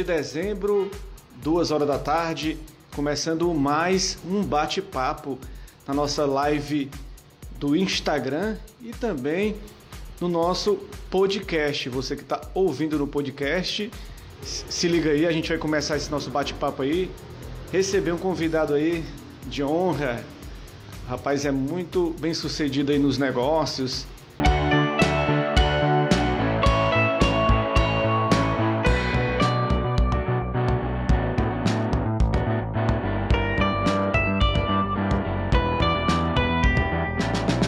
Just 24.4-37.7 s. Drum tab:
CC |----------------|----------------|x---------------|----------------|
RD |b---b---b---b---|b---b---b---b---|----------------|----------------|
SD |----o-------o---|----o-------o---|----o-----------|----o-----------|
FT |----------------|----------------|o-o---o--o---o--|o-o---o--o---o--|
BD |o-------o-------|o---o-o-o-------|o-------o-------|o-------o-------|

CC |----------------|----------------|
RD |----------------|----------------|
SD |----o-----------|----o-------oooo|
FT |o-o---o--o---o--|o-o---o--o------|
BD |o-------o-------|o-------o-------|